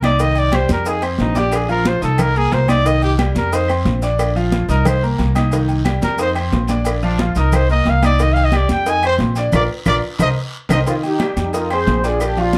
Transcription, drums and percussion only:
0.03 cowbell, low bongo, high conga, low agogo, short guiro, claves
0.19 cowbell, high conga, low agogo, long guiro, maracas
0.35 high conga, low agogo, maracas
0.52 cowbell, high conga, low agogo, short guiro, claves, maracas
0.69 high conga, short guiro, maracas
0.86 cowbell, high conga, low agogo, long guiro, maracas
1.02 high conga, low agogo, claves, maracas
1.18 cowbell, high conga, low timbale, short guiro, maracas
1.35 cowbell, high conga, low agogo, short guiro, maracas
1.52 cowbell, low agogo, long guiro, claves, maracas
1.69 high conga, maracas
1.85 cowbell, high conga, low agogo, short guiro, maracas
2.02 cowbell, high conga, short guiro, maracas
2.18 cowbell, high conga, low conga, low agogo, long guiro, claves, maracas
2.35 high conga, maracas
2.52 cowbell, high conga, low timbale, low agogo, short guiro, maracas
2.68 cowbell, high conga, low agogo, short guiro, claves, maracas
2.85 cowbell, low agogo, long guiro, maracas
3.02 high conga, low agogo, maracas
3.19 cowbell, high conga, low agogo, short guiro, claves, maracas
3.35 high conga, short guiro, maracas
3.52 cowbell, high conga, low agogo, long guiro, maracas
3.68 high conga, low agogo, claves, maracas
3.85 cowbell, high conga, short guiro, maracas
4.02 cowbell, low agogo, short guiro, maracas
4.19 cowbell, high conga, low agogo, long guiro, claves, maracas
4.36 high conga, maracas
4.52 cowbell, high conga, low agogo, short guiro, maracas
4.69 cowbell, high conga, short guiro, maracas
4.85 cowbell, high conga, low conga, low agogo, long guiro, claves, maracas
5.03 high conga, maracas
5.19 cowbell, high conga, low agogo, short guiro, maracas
5.35 cowbell, high conga, low agogo, short guiro, claves, maracas
5.51 cowbell, low agogo, long guiro, maracas
5.69 high conga, low agogo, maracas
5.85 cowbell, high conga, low agogo, short guiro, claves, maracas
6.02 high conga, short guiro, maracas
6.18 cowbell, high conga, low agogo, long guiro, maracas
6.35 high conga, low agogo, claves, maracas
6.52 cowbell, high conga, low timbale, short guiro, maracas
6.67 cowbell, high conga, low agogo, short guiro, maracas
6.84 cowbell, high conga, low agogo, long guiro, claves, maracas
7.02 high conga, maracas
7.19 cowbell, high conga, low agogo, short guiro, maracas
7.35 cowbell, high conga, short guiro, maracas
7.52 cowbell, high conga, low conga, low agogo, long guiro, claves, maracas
7.69 high conga, maracas
7.85 cowbell, high conga, low agogo, short guiro, maracas
8.03 cowbell, high conga, low agogo, short guiro, claves, maracas
8.19 cowbell, low agogo, long guiro, maracas
8.36 high conga, low agogo, maracas
8.52 cowbell, high conga, low agogo, short guiro, claves, maracas
8.69 high conga, short guiro, maracas
8.86 cowbell, high conga, low agogo, long guiro, maracas
9.03 high conga, low agogo, claves, maracas
9.19 cowbell, high conga, low timbale, short guiro, maracas
9.36 cowbell, low agogo, short guiro, maracas
9.52 cowbell, low conga, high timbale, long guiro, claves, maracas
9.85 cowbell, low conga, high timbale, long guiro, claves, maracas
10.19 cowbell, low conga, high timbale, long guiro, claves, maracas
10.69 cowbell, low conga, high timbale, long guiro, claves, maracas
10.86 cowbell, high conga, low agogo, long guiro, maracas
11.03 high conga, low agogo, maracas
11.19 cowbell, high conga, low agogo, short guiro, claves, maracas
11.37 high conga, short guiro, maracas
11.53 cowbell, high conga, low agogo, long guiro, maracas
11.70 high conga, low agogo, claves, maracas
11.87 cowbell, high conga, low timbale, short guiro, maracas
12.04 cowbell, low agogo, short guiro, maracas
12.20 cowbell, high conga, low agogo, long guiro, claves, maracas
12.37 high conga, maracas
12.53 cowbell, high conga, low agogo, maracas

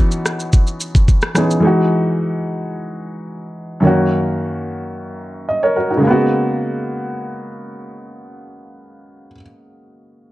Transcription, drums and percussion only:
0.11 shaker
0.26 cross-stick, shaker
0.40 shaker
0.53 kick, shaker
0.67 shaker
0.81 shaker
0.95 kick, shaker
1.08 kick, shaker
1.22 cross-stick, shaker
1.35 cross-stick, shaker
1.51 shaker

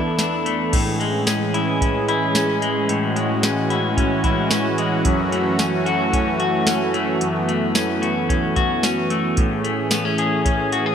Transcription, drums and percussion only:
0.19 snare, closed hi-hat, tambourine
0.46 closed hi-hat
0.73 kick, closed hi-hat, crash
1.01 closed hi-hat
1.27 snare, closed hi-hat, tambourine
1.54 closed hi-hat
1.81 kick, closed hi-hat
2.08 closed hi-hat
2.35 snare, closed hi-hat, tambourine
2.62 closed hi-hat
2.89 closed hi-hat
3.16 closed hi-hat
3.43 snare, closed hi-hat, tambourine
3.70 closed hi-hat
3.97 kick, closed hi-hat
4.24 kick, closed hi-hat
4.51 snare, closed hi-hat, tambourine
4.78 closed hi-hat
5.05 kick, closed hi-hat
5.32 closed hi-hat
5.59 snare, closed hi-hat, tambourine
5.86 closed hi-hat
6.13 kick, closed hi-hat
6.40 closed hi-hat
6.67 snare, closed hi-hat, tambourine
6.94 closed hi-hat
7.21 closed hi-hat
7.49 closed hi-hat
7.75 snare, closed hi-hat, tambourine
8.03 closed hi-hat
8.30 kick, closed hi-hat
8.56 kick, closed hi-hat
8.83 snare, closed hi-hat, tambourine
9.10 closed hi-hat
9.37 kick, closed hi-hat
9.65 closed hi-hat
9.91 snare, closed hi-hat, tambourine
10.18 closed hi-hat
10.45 kick, closed hi-hat
10.72 closed hi-hat

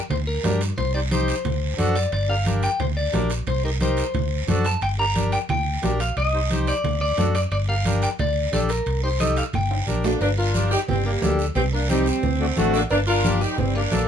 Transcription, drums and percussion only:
0.11 high conga, low conga, high timbale, long guiro
0.44 high conga, high timbale, low timbale, short guiro
0.61 high timbale, short guiro
0.78 high conga, low conga, high timbale, long guiro
1.11 high conga, high timbale, short guiro
1.28 high timbale, short guiro
1.45 high conga, low conga, high timbale, long guiro
1.78 high conga, high timbale, short guiro
1.95 high timbale, short guiro
2.12 high conga, high timbale, long guiro
2.46 high conga, high timbale, short guiro
2.63 high timbale, short guiro
2.80 high conga, low conga, high timbale, long guiro
3.13 high conga, high timbale, low timbale, short guiro
3.30 high timbale, short guiro
3.47 high conga, low conga, high timbale, long guiro
3.80 high conga, high timbale, short guiro
3.97 high timbale, short guiro
4.14 high conga, low conga, high timbale, long guiro
4.48 high conga, low conga, high timbale, short guiro
4.65 high timbale, short guiro
4.81 high conga, high timbale, long guiro
5.16 high conga, high timbale, short guiro
5.32 high timbale, short guiro
5.49 high conga, low conga, high timbale, long guiro
5.83 high conga, high timbale, low timbale, short guiro
6.00 high timbale, short guiro
6.17 high conga, high timbale, long guiro
6.50 high conga, high timbale, short guiro
6.67 high timbale, short guiro
6.84 high conga, low conga, high timbale, long guiro
7.18 high conga, high timbale, low timbale, short guiro
7.35 high timbale, short guiro
7.52 high conga, high timbale, long guiro
7.85 high conga, high timbale, short guiro
8.02 high timbale, short guiro
8.19 high conga, low conga, high timbale, long guiro
8.53 high conga, high timbale, short guiro
8.69 high timbale, short guiro
8.86 high conga, high timbale, long guiro
9.20 high conga, high timbale, short guiro
9.36 high timbale, short guiro
9.53 high conga, low conga, high timbale, long guiro
9.71 high timbale
9.87 high conga, short guiro
10.04 low timbale, short guiro
10.21 cowbell, high conga, long guiro
10.54 cowbell, high conga, short guiro
10.71 short guiro
10.88 cowbell, high conga, low conga, long guiro
11.22 cowbell, high conga, low timbale, short guiro
11.39 short guiro
11.55 cowbell, high conga, low conga, long guiro
11.89 cowbell, high conga, short guiro
12.06 short guiro
12.23 cowbell, high conga, low conga, long guiro
12.57 cowbell, high conga, short guiro
12.74 short guiro
12.90 cowbell, high conga, long guiro
13.24 cowbell, high conga, short guiro
13.41 short guiro
13.58 cowbell, high conga, low conga, long guiro
13.91 cowbell, high conga, low timbale, short guiro

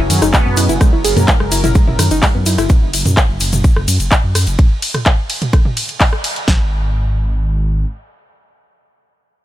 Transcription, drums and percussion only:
0.10 open hi-hat, ride, shaker
0.22 cross-stick, closed hi-hat, shaker
0.34 kick, clap, closed hi-hat, shaker
0.57 open hi-hat, ride, shaker
0.69 closed hi-hat, shaker
0.81 kick, cross-stick, closed hi-hat, shaker
1.04 open hi-hat, ride, shaker
1.17 closed hi-hat, mid tom, shaker
1.28 kick, clap, closed hi-hat, shaker
1.40 cross-stick
1.52 open hi-hat, ride, shaker
1.64 closed hi-hat, mid tom, shaker
1.75 kick, closed hi-hat, shaker
1.87 mid tom
1.99 cross-stick, open hi-hat, ride, shaker
2.11 closed hi-hat, shaker
2.23 kick, clap, open hi-hat, shaker
2.46 open hi-hat, ride, shaker
2.58 cross-stick, closed hi-hat, shaker
2.69 kick, closed hi-hat, shaker
2.93 open hi-hat, ride, shaker
3.06 closed hi-hat, mid tom, shaker
3.17 kick, cross-stick, clap, closed hi-hat, shaker
3.40 open hi-hat, ride, shaker
3.53 closed hi-hat, mid tom, shaker
3.64 kick, closed hi-hat, shaker
3.76 cross-stick
3.88 open hi-hat, ride, shaker
4.00 closed hi-hat, shaker
4.12 kick, clap, closed hi-hat, shaker
4.35 cross-stick, open hi-hat, ride, shaker
4.46 closed hi-hat, shaker
4.59 kick, closed hi-hat
4.82 open hi-hat, ride
4.94 cross-stick, closed hi-hat, mid tom
5.06 kick, clap, closed hi-hat
5.30 open hi-hat, ride
5.42 closed hi-hat, mid tom
5.53 kick, cross-stick, closed hi-hat
5.65 mid tom
5.77 open hi-hat, ride
5.89 closed hi-hat
6.01 kick, clap, open hi-hat
6.13 cross-stick
6.24 open hi-hat, ride
6.36 closed hi-hat
6.48 kick, snare

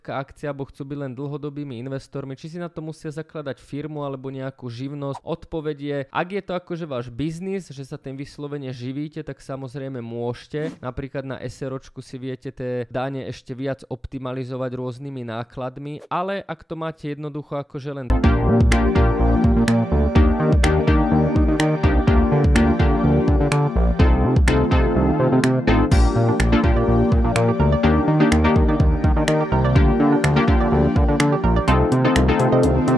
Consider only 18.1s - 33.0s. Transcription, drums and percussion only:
18.24 kick
18.60 kick
18.72 finger snap
18.96 kick
19.44 kick
19.68 finger snap
20.16 kick
20.52 kick
20.64 finger snap
20.88 kick
21.36 kick
21.60 finger snap
21.84 kick
22.08 kick
22.44 kick
22.56 finger snap
22.80 kick
23.28 kick
23.52 finger snap
24.00 kick
24.36 kick
24.48 finger snap
24.72 kick
25.44 finger snap
25.92 kick, crash
26.40 finger snap
26.64 kick
27.12 kick
27.36 finger snap
28.32 finger snap
28.56 kick
28.80 kick
29.04 kick
29.28 finger snap
29.76 kick
30.24 finger snap
30.48 kick
30.96 kick
31.20 finger snap
31.68 closed hi-hat
31.92 closed hi-hat
32.16 finger snap, closed hi-hat
32.40 closed hi-hat
32.63 closed hi-hat
32.88 closed hi-hat

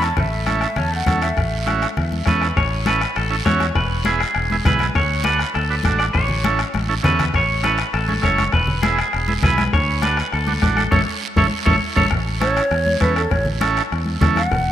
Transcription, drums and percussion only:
0.02 bombo rim, short guiro
0.17 bombo low, bombo rim, low conga, long guiro
0.46 bombo rim, high conga, short guiro
0.61 bombo rim, short guiro
0.76 bombo rim, low conga, long guiro
1.06 bombo low, bombo rim, high conga, low conga, short guiro
1.22 bombo rim, short guiro
1.37 bombo low, bombo rim, long guiro
1.67 bombo rim, high conga, short guiro
1.82 bombo rim, short guiro
1.97 bombo rim, low conga, long guiro
2.12 high conga
2.26 bombo low, bombo rim, high conga, short guiro
2.42 bombo rim, short guiro
2.57 bombo low, bombo rim, high conga, long guiro
2.86 bombo rim, high conga, short guiro
3.01 bombo rim, short guiro
3.15 bombo rim, high conga, long guiro
3.45 bombo low, bombo rim, high conga, short guiro
3.60 bombo rim, high conga, short guiro
3.75 bombo low, bombo rim, high conga, long guiro
4.05 bombo rim, high conga, short guiro
4.20 bombo rim, short guiro
4.35 bombo rim, high conga, long guiro
4.50 high conga
4.65 bombo low, bombo rim, high conga, low conga, short guiro
4.79 bombo rim, high conga, short guiro
4.94 bombo low, bombo rim, high conga, long guiro
5.24 bombo rim, high conga, short guiro
5.39 bombo rim, short guiro
5.54 bombo rim, high conga, long guiro
5.83 bombo low, bombo rim, high conga, short guiro
6.00 bombo rim, short guiro
6.14 bombo low, bombo rim, high conga, long guiro
6.29 low conga
6.44 bombo rim, high conga, short guiro
6.59 bombo rim, short guiro
6.74 bombo rim, high conga, long guiro
7.04 bombo low, bombo rim, low conga, short guiro
7.19 bombo rim, low conga, short guiro
7.34 bombo low, bombo rim, high conga, long guiro
7.64 bombo rim, high conga, short guiro
7.78 bombo rim, short guiro
7.94 bombo rim, high conga, long guiro
8.09 high conga
8.23 bombo low, bombo rim, high conga, short guiro
8.38 bombo rim, high conga, short guiro
8.52 bombo low, bombo rim, high conga, long guiro
8.67 low conga
8.83 bombo rim, high conga, short guiro
8.98 bombo rim, short guiro
9.13 bombo rim, high conga, long guiro
9.28 high conga
9.43 bombo low, bombo rim, high conga, low conga, short guiro
9.58 bombo rim, high conga, short guiro
9.73 bombo low, bombo rim, high conga, long guiro
10.02 bombo rim, high conga, short guiro
10.17 bombo rim, short guiro
10.32 bombo rim, high conga, long guiro
10.47 high conga
10.62 bombo low, bombo rim, high conga, short guiro
10.77 bombo rim, high conga, short guiro
10.92 bombo low, high conga, long guiro
11.36 bombo low, high conga, long guiro
11.66 bombo low, high conga
11.96 bombo low, high conga, long guiro
12.11 bombo low, bombo rim, high conga, long guiro
12.41 bombo rim, high conga, short guiro
12.57 bombo rim, short guiro
12.71 bombo rim, high conga, long guiro
12.86 high conga
13.00 bombo low, bombo rim, high conga, short guiro
13.16 bombo rim, short guiro
13.31 bombo low, bombo rim, high conga, long guiro
13.45 low conga
13.61 bombo rim, high conga, short guiro
13.77 bombo rim, short guiro
13.92 bombo rim, high conga, long guiro
14.06 high conga
14.21 bombo low, bombo rim, high conga, low conga, short guiro
14.36 bombo rim, high conga, short guiro
14.51 bombo low, bombo rim, high conga, long guiro

